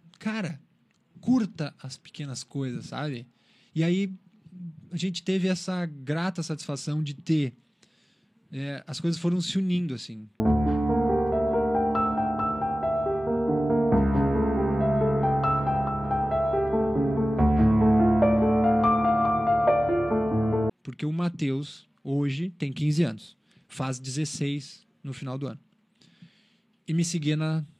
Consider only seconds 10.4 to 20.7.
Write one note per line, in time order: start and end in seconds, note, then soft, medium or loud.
10.45 13.89 D2 medium
10.66 11.01 D3 soft
10.89 11.23 A#3 soft
11.09 11.43 G4 soft
11.32 11.66 E5 soft
11.53 11.87 A#4 soft
11.74 12.09 G5 medium
11.95 12.30 E6 medium
12.17 12.53 G5 medium
12.39 12.75 E6 medium
12.61 12.97 G5 soft
12.83 13.18 E5 medium
13.06 13.41 G4 soft
13.27 13.62 A#3 soft
13.48 13.83 D3 soft
13.70 13.92 A#3 soft
13.92 17.31 C#2 medium
14.15 14.49 C#3 soft
14.35 14.69 A3 soft
14.57 14.91 G4 soft
14.81 15.14 E5 medium
15.01 15.35 A4 medium
15.23 15.57 G5 medium
15.44 15.77 E6 medium
15.66 16.00 G5 medium
15.87 16.21 E6 medium
16.11 16.43 G5 medium
16.31 16.64 E5 medium
16.53 16.86 G4 medium
16.73 17.06 A3 soft
16.95 17.28 C#3 soft
17.17 17.37 A3 soft
17.39 20.70 D2 medium
17.59 17.92 A2 medium
17.81 18.13 A3 medium
18.00 18.33 F4 medium
18.22 18.55 D5 medium
18.42 18.75 A4 medium
18.64 18.97 F5 medium
18.83 19.18 D6 medium
19.04 19.39 F5 medium
19.25 19.60 D6 medium
19.47 19.81 F5 medium
19.67 20.02 D5 medium
19.89 20.23 F4 medium
20.11 20.45 A3 medium
20.31 20.66 A2 soft
20.52 20.70 A3 medium